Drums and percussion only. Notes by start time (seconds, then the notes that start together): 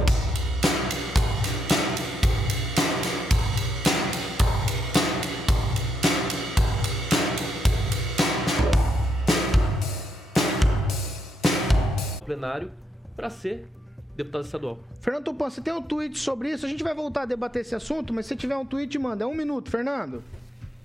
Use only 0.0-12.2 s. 0.08 kick, ride, splash
0.35 ride
0.63 snare, ride
0.91 ride
1.16 kick, ride
1.44 snare, ride
1.69 snare, ride
1.97 ride
2.23 kick, ride
2.50 ride
2.76 snare, ride
3.03 snare, ride
3.31 kick, ride
3.57 ride
3.85 snare, ride
4.13 ride
4.39 kick, ride
4.68 ride
4.94 snare, ride
5.23 ride
5.48 kick, ride
5.76 ride
6.03 snare, ride
6.30 ride
6.57 kick, ride
6.84 ride
7.11 snare, ride
7.37 ride
7.65 kick, ride
7.92 ride
8.18 snare, ride
8.47 snare
8.59 floor tom
8.73 kick, open hi-hat
9.27 snare, open hi-hat
9.54 kick
9.81 open hi-hat
10.35 snare, open hi-hat
10.62 kick
10.89 open hi-hat
11.43 snare, open hi-hat
11.70 kick
11.98 open hi-hat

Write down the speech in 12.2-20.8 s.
plenário para ser deputado estadual. Fernando Tupan, você tem um tweet sobre isso? A gente vai voltar a debater esse assunto, mas se tiver um tweet, manda. É um minuto, Fernando.